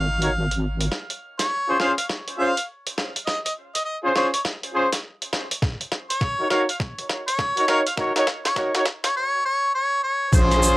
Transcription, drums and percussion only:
0.22 closed hi-hat medium
0.51 closed hi-hat soft
0.80 closed hi-hat medium
0.92 snare soft
1.10 closed hi-hat soft
1.39 snare soft
1.39 closed hi-hat medium
1.80 snare soft
1.98 closed hi-hat medium
2.10 snare soft
2.28 closed hi-hat soft
2.57 closed hi-hat medium
2.87 closed hi-hat medium
2.98 snare medium
3.16 closed hi-hat medium
3.27 snare medium
3.46 closed hi-hat medium
3.75 closed hi-hat medium
4.16 snare medium
4.34 closed hi-hat medium
4.45 snare medium
4.63 closed hi-hat soft
4.93 snare medium
4.93 closed hi-hat medium
5.22 closed hi-hat medium
5.33 snare medium
5.51 closed hi-hat medium
5.62 kick medium
5.62 snare medium
5.81 closed hi-hat medium
5.92 snare medium
6.10 closed hi-hat medium
6.21 kick loud
6.21 snare medium
6.50 snare medium
6.69 closed hi-hat medium
6.80 kick loud
6.80 snare medium
6.98 closed hi-hat soft
7.09 snare medium
7.28 closed hi-hat medium
7.39 kick loud
7.39 snare medium
7.57 closed hi-hat medium
7.68 snare medium
7.87 closed hi-hat medium
7.97 kick loud
7.97 snare medium
8.16 snare medium
8.16 closed hi-hat medium
8.27 snare loud
8.45 snare medium
8.45 closed hi-hat medium
8.56 kick loud
8.56 snare medium
8.75 snare medium
8.75 closed hi-hat soft
8.86 snare loud
9.04 snare medium
9.04 closed hi-hat medium
10.33 kick loud
10.33 crash loud
10.33 shaker medium
10.51 cross-stick soft
10.51 closed hi-hat medium
10.51 shaker soft
10.54 cross-stick soft
10.57 cross-stick soft
10.60 cross-stick soft
10.62 cross-stick soft
10.62 shaker medium
10.67 cross-stick soft
10.72 cross-stick soft

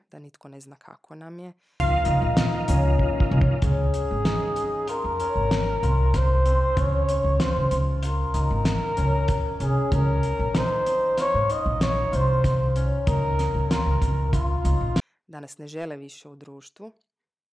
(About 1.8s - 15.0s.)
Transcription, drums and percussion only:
2.05 closed hi-hat medium
2.37 snare loud
2.37 closed hi-hat medium
2.37 shaker soft
2.68 closed hi-hat medium
2.68 shaker soft
2.99 kick medium
3.20 kick medium
3.41 kick medium
3.62 kick medium
3.62 closed hi-hat medium
3.94 closed hi-hat medium
4.25 snare medium
4.25 closed hi-hat medium
4.56 closed hi-hat medium
4.88 closed hi-hat medium
5.20 closed hi-hat soft
5.51 snare medium
5.51 closed hi-hat medium
5.83 closed hi-hat soft
6.14 kick medium
6.14 snare soft
6.14 closed hi-hat medium
6.46 closed hi-hat medium
6.77 kick medium
6.77 closed hi-hat medium
7.09 closed hi-hat medium
7.40 snare medium
7.40 closed hi-hat medium
7.71 closed hi-hat medium
8.03 closed hi-hat medium
8.34 closed hi-hat medium
8.65 snare medium
8.65 closed hi-hat medium
8.97 closed hi-hat soft
9.28 kick medium
9.28 closed hi-hat medium
9.60 closed hi-hat medium
9.92 kick medium
9.92 closed hi-hat medium
10.23 closed hi-hat soft
10.55 snare loud
10.55 closed hi-hat medium
10.86 closed hi-hat medium
11.18 snare soft
11.18 closed hi-hat medium
11.50 closed hi-hat soft
11.81 snare medium
11.81 closed hi-hat medium
12.13 closed hi-hat soft
12.44 kick medium
12.44 snare soft
12.44 closed hi-hat medium
12.76 closed hi-hat medium
13.07 kick medium
13.07 closed hi-hat medium
13.39 snare soft
13.39 closed hi-hat medium
13.71 snare medium
13.71 closed hi-hat medium
14.02 kick medium
14.02 closed hi-hat medium
14.33 kick medium
14.33 closed hi-hat medium
14.65 closed hi-hat medium
14.96 snare medium
14.96 closed hi-hat medium

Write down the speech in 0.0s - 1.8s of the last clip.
da nitko ne zna kako nam je,